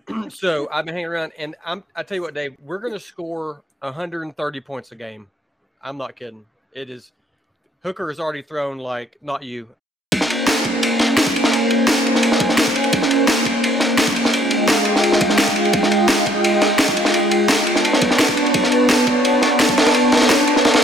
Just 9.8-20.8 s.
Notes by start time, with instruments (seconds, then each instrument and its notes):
10.12 analog synth pad A#3 C#4 C5 G#5, kick, ride
10.21 snare
10.30 ride
10.47 snare, ride
10.65 kick, ride
10.83 ride
10.99 snare, ride
11.17 snare, ride
11.27 kick
11.36 ride
11.44 snare
11.53 ride
11.70 ride
11.87 snare, ride
12.06 ride
12.15 snare
12.23 ride
12.32 snare
12.40 kick, ride
12.49 snare
12.58 snare, ride
12.67 kick
12.75 ride
12.84 ride
12.93 kick, ride
13.02 snare
13.11 ride
13.28 snare, ride
13.45 kick, ride
13.64 ride
13.80 snare, ride
13.98 snare, ride
14.07 kick
14.16 ride
14.25 snare
14.33 analog synth pad G#3 F4 D#5 G5, ride
14.51 ride
14.68 snare, ride
14.85 ride
14.96 snare
15.03 ride
15.12 snare
15.21 kick, ride
15.30 snare
15.38 snare, ride
15.48 kick
15.56 ride
15.65 ride
15.73 kick, ride
15.83 snare
15.91 ride
16.08 snare, ride
16.26 kick, ride
16.44 ride
16.62 snare, ride
16.79 snare, ride
16.88 kick
16.97 ride
17.05 snare
17.14 ride
17.31 ride
17.49 snare, ride
17.66 analog synth pad B3 D4 C#5 A5, ride
17.76 snare
17.85 ride
17.93 snare
18.02 kick, ride
18.11 snare
18.19 snare, ride
18.28 kick
18.37 ride
18.46 ride
18.54 kick, ride
18.64 snare
18.72 ride
18.89 snare, ride
19.07 kick, ride
19.25 ride
19.42 snare, ride
19.60 snare, ride
19.69 kick
19.78 snare, ride
19.86 snare, ride
19.94 ride
20.12 snare, ride
20.17 snare, ride
20.22 snare, ride
20.29 snare, ride
20.47 ride
20.56 snare
20.65 snare, ride
20.74 snare, ride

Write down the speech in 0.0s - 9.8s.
so I've been hanging around, and I'm. I tell you what, Dave, we're going to score 130 points a game. I'm not kidding. It is. Hooker has already thrown like not you.